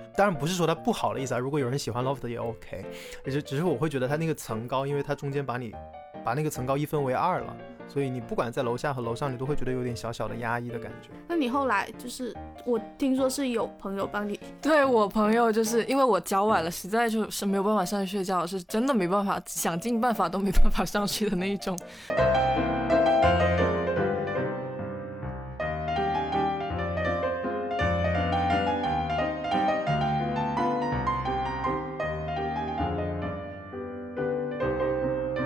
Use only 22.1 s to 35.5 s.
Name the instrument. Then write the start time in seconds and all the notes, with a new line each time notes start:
grand piano
22.17 C2 C5 E5
22.34 E5 G5
22.56 E3 A#3 C4
22.90 E3 A#3 C4 C5 E5
23.06 E5 G5
23.22 F2 C5 F5
23.40 C5 D#5
23.58 F3 G#3 C4 A#4 D5
23.87 C5
23.96 G2 D3 G3 F4 G4 B4
24.27 D5
24.35 C3 G3 D#4 G4 C5
24.79 G2
25.22 C2
25.60 D#2 D#5
25.88 F5
25.96 G3 G4 G5
26.14 G#5
26.32 D#3 G3 G4 G5
26.60 F5
26.70 F2
26.79 D5
26.97 D#5
27.05 C4 F4 D5
27.23 C5
27.43 G#3 C4 F4
27.71 F5
27.79 F2 D5
28.04 D#5
28.15 B3 D4 F5
28.32 G5
28.50 G3 B3 D4 F5
28.67 G#5
28.83 D#2 G5
29.10 F5
29.18 C4 D#4 D#5
29.44 F5
29.51 G3 C4 D#4 G5
29.68 D#5
29.87 D2 F5
30.01 G5
30.20 B3 F4
30.36 A5
30.57 D3 B3 F4 B5
30.82 A#5
30.92 C2
31.07 C6
31.25 C4 G4 G5
31.45 A#5
31.64 D#3 C4 G4 C6
32.00 D#2 D#5
32.28 F5
32.36 A#3 G4 G5
32.56 G#5
32.68 G5
32.78 F2 D3 D4 G#4 F5
32.98 D#5
33.22 G2 D5
33.72 B3 G4
34.17 D3 B3 D4 G4 B4
34.51 D5
34.60 C2 D#4 G4 C5
34.80 D#4 G4 C5
35.02 C3 C4 D#4
35.36 C3 C4 D#4 D5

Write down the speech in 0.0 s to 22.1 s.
当然不是说它不好的意思啊，如果有人喜欢 loft 也 OK，只是只是我会觉得它那个层高，因为它中间把你把那个层高一分为二了，所以你不管在楼下和楼上，你都会觉得有点小小的压抑的感觉。那你后来就是，我听说是有朋友帮你，对我朋友，就是因为我脚崴了，实在就是没有办法上去睡觉，是真的没办法，想尽办法都没办法上去的那一种。